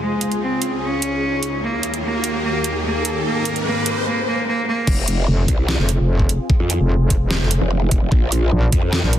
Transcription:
Already playing: supersaw synth G#3 F4, ambient pad F4 G#4 G#5, riser
0.01 supersaw synth C#2 C#3 G#4, cello G#3
0.12 ambient pad C#5
0.21 closed hi-hat
0.32 closed hi-hat
0.41 cello C4
0.62 closed hi-hat
0.82 cello C#4
1.02 closed hi-hat
1.43 closed hi-hat
1.63 supersaw synth D#2 D#3 A#3 G4 A#4, cello A#3, ambient pad D#4 G4
1.83 closed hi-hat
1.94 closed hi-hat
2.03 cello A#3, ambient pad A#4
2.24 closed hi-hat
2.44 cello A#3
2.64 closed hi-hat
2.85 cello A#3
3.05 closed hi-hat
3.25 supersaw synth G#2 C4 G#4 D#5, cello A#3
3.45 closed hi-hat
3.56 closed hi-hat
3.66 cello A#3
3.86 closed hi-hat
4.06 cello A#3
4.27 cello A#3
4.47 cello A#3
4.67 cello A#3
4.87 wobble bass F1, supersaw synth C4 F4 G#4, ambient pad F4, kick, crash
5.08 closed hi-hat
5.28 wobble bass F1
5.48 wobble bass C2, kick, closed hi-hat
5.69 snare
5.79 wobble bass F1
5.89 closed hi-hat
5.99 wobble bass F1
6.20 kick
6.29 closed hi-hat
6.50 kick
6.60 wobble bass F2
6.70 closed hi-hat
6.80 wobble bass F1
7.10 kick, closed hi-hat
7.22 wobble bass E1
7.31 snare
7.41 wobble bass F1
7.51 closed hi-hat
7.61 wobble bass F1
7.91 kick, closed hi-hat
8.02 wobble bass F1
8.12 wobble bass A#1, supersaw synth C#4 F4 A#4, kick
8.32 closed hi-hat
8.39 ambient pad A#4
8.52 wobble bass A#1
8.59 ambient pad C#5
8.72 wobble bass F2, kick, closed hi-hat
8.82 ambient pad A#5
8.93 snare
9.03 wobble bass A#1
9.13 closed hi-hat

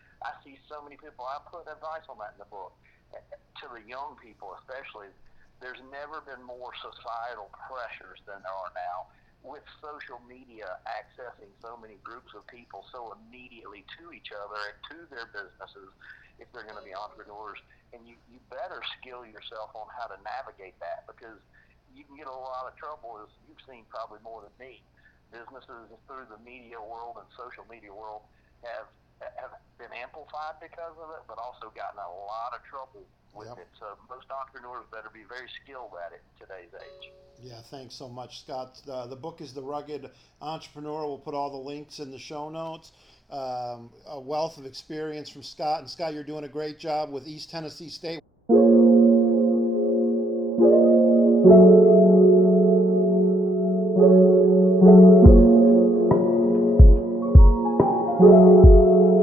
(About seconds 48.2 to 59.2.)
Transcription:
48.49 synth keys A#3 F4 G#4
48.54 synth keys C5 C#5
50.58 synth keys A#3 F4 G#4
50.63 synth keys C5 D5
50.71 synth keys D#5
51.44 synth keys F#3 F#4 G#4
51.48 synth keys A4 E5
53.96 synth keys F#3 F#4 G#4
54.00 synth keys A4 C#5
54.81 synth keys F#3 F#4 G#4
54.86 synth keys A4 E5
55.22 synth keys A#3 F4 G#4, kick
55.26 synth keys C5 C#5, closed hi-hat
55.68 closed hi-hat
55.95 closed hi-hat
56.11 cross-stick, closed hi-hat
56.55 closed hi-hat
56.79 kick
56.96 closed hi-hat
57.22 synth keys C#6
57.35 synth keys A#5, kick, closed hi-hat
57.65 synth keys G#5
57.80 synth keys G5, cross-stick, closed hi-hat
58.07 synth keys F5
58.19 synth keys F#3 F#4 G#4, closed hi-hat
58.24 synth keys A4 D#5
58.32 synth keys E5
58.64 kick, closed hi-hat
59.06 closed hi-hat

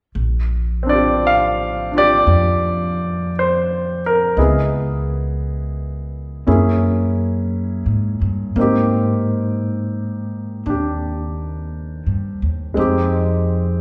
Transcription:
0.15 upright bass A#1
0.83 grand piano C4 D4
0.89 grand piano F4 D5
0.94 grand piano G4
1.27 grand piano F5
1.92 grand piano D4 F4
1.97 grand piano G4 D5
2.27 upright bass F2
3.39 grand piano C5
4.06 grand piano A#4
4.37 upright bass C#2, grand piano B3 E4 G#4 D#5
4.41 grand piano B3
6.46 upright bass F#2, grand piano A#3 C#4 E4 G#4
7.86 upright bass G#2
8.22 upright bass G2
8.56 upright bass G#2, grand piano A#3 C4 D#4
8.61 grand piano G4
10.66 upright bass D#2, grand piano D4 G4
12.06 upright bass G2
12.42 upright bass D#2
12.74 upright bass F2, grand piano G#3 C4 D#4
12.79 grand piano G4

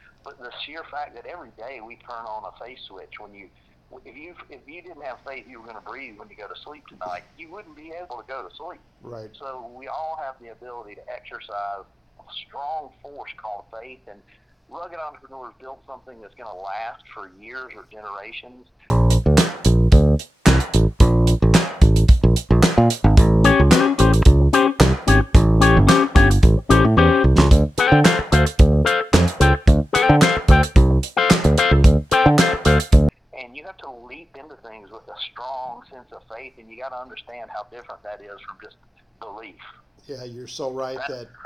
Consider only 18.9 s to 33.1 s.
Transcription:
Already playing: fingered electric bass A#1
19.10 closed hi-hat
19.26 fingered electric bass D2
19.38 snare, clap, closed hi-hat
19.65 fingered electric bass A#1, closed hi-hat
19.92 fingered electric bass D2, kick, closed hi-hat
20.19 closed hi-hat
20.46 fingered electric bass C2, snare, clap, closed hi-hat
20.60 closed hi-hat
20.74 fingered electric bass A1, closed hi-hat
21.00 fingered electric bass A#1, kick, closed hi-hat
21.27 closed hi-hat
21.42 fingered electric bass A1
21.54 snare, clap, closed hi-hat
21.82 fingered electric bass A1, kick, closed hi-hat
21.96 closed hi-hat
22.09 kick, closed hi-hat
22.23 fingered electric bass A#1
22.36 closed hi-hat
22.50 fingered electric bass A#1
22.63 snare, clap, closed hi-hat
22.78 fingered electric bass A#2
22.90 closed hi-hat
23.04 fingered electric bass G#1
23.17 fingered electric bass A1, kick, closed hi-hat
23.44 clean electric guitar C#4 G4 C#5, closed hi-hat
23.60 fingered electric bass C#2
23.71 clean electric guitar C#4 G4 C5, snare, clap, closed hi-hat
23.86 muted clean electric guitar stroke
23.98 fingered electric bass A1, clean electric guitar C#4 G4 C5, closed hi-hat
24.13 muted clean electric guitar stroke, closed hi-hat
24.25 fingered electric bass C#2, kick, closed hi-hat
24.40 muted clean electric guitar stroke
24.53 clean electric guitar C#4 G4 C5, closed hi-hat
24.67 muted clean electric guitar stroke
24.80 fingered electric bass C2, muted clean electric guitar stroke, snare, clap, closed hi-hat
25.07 fingered electric bass G#1, clean electric guitar C#4 G4 C#5, closed hi-hat
25.21 muted clean electric guitar stroke
25.35 fingered electric bass A1, kick, closed hi-hat
25.60 clean electric guitar C#4 G4 C#5, closed hi-hat
25.77 fingered electric bass G1
25.87 clean electric guitar C#4 G4 C5, snare, clap, closed hi-hat
26.03 muted clean electric guitar stroke
26.15 fingered electric bass G1, clean electric guitar C#4 G4 C#5, kick, closed hi-hat
26.30 muted clean electric guitar stroke, closed hi-hat
26.43 fingered electric bass A1, kick, closed hi-hat
26.57 muted clean electric guitar stroke
26.69 fingered electric bass A1, clean electric guitar C#4 G4 C5, closed hi-hat
26.85 fingered electric bass A2, muted clean electric guitar stroke
26.97 fingered electric bass E2, clean electric guitar C#4 G4 C5
27.24 fingered electric bass C2
27.38 fingered electric bass C#2, muted clean electric guitar stroke, snare
27.51 fingered electric bass D2, kick, closed hi-hat
27.78 clean electric guitar A4 C5 G5, muted fingered electric bass stroke, closed hi-hat
27.92 fingered electric bass D3
28.04 clean electric guitar A4 C5 F5, snare, clap, closed hi-hat
28.19 muted fingered electric bass stroke, muted clean electric guitar stroke
28.32 fingered electric bass D2, clean electric guitar A4 C5 F5, closed hi-hat
28.45 muted clean electric guitar stroke, closed hi-hat
28.59 fingered electric bass D2, kick, closed hi-hat
28.72 muted clean electric guitar stroke
28.85 clean electric guitar A4 C5 F5, closed hi-hat
29.01 muted clean electric guitar stroke
29.13 fingered electric bass F2, muted clean electric guitar stroke, snare, clap, closed hi-hat
29.28 closed hi-hat
29.40 fingered electric bass C#2, clean electric guitar A4 C5 G5, closed hi-hat
29.55 muted clean electric guitar stroke
29.68 fingered electric bass D2, kick, closed hi-hat
29.93 clean electric guitar A4 C5 G5, muted fingered electric bass stroke, closed hi-hat
30.09 fingered electric bass D3
30.22 clean electric guitar A4 C5 F5, snare, clap, closed hi-hat
30.37 muted fingered electric bass stroke, muted clean electric guitar stroke
30.48 fingered electric bass D2, clean electric guitar A4 C5 G5, kick, closed hi-hat
30.63 muted clean electric guitar stroke, closed hi-hat
30.76 fingered electric bass C2, muted clean electric guitar stroke, kick, closed hi-hat
30.91 muted clean electric guitar stroke
31.03 closed hi-hat
31.17 clean electric guitar A4 C5 F5
31.30 muted fingered electric bass stroke, snare, clap, closed hi-hat
31.44 fingered electric bass D2, muted clean electric guitar stroke, closed hi-hat
31.58 clean electric guitar A4 C5 F5, closed hi-hat
31.71 fingered electric bass C#2, muted clean electric guitar stroke
31.84 fingered electric bass D2, kick, closed hi-hat
32.11 clean electric guitar A4 C5 G5, muted fingered electric bass stroke, closed hi-hat
32.26 fingered electric bass D3
32.38 clean electric guitar A4 C5 F5, snare, clap, closed hi-hat
32.53 muted clean electric guitar stroke, muted fingered electric bass stroke
32.65 fingered electric bass D2, clean electric guitar A4 C5 F5, closed hi-hat
32.79 muted clean electric guitar stroke, closed hi-hat
32.92 fingered electric bass D2, kick, closed hi-hat

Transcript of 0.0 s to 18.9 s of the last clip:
But the sheer fact that every day we turn on a faith switch when you if you if you didn't have faith you were going to breathe when you go to sleep tonight, you wouldn't be able to go to sleep. Right. So we all have the ability to exercise a strong force called faith, and rugged entrepreneurs build something that's going to last for years or generations.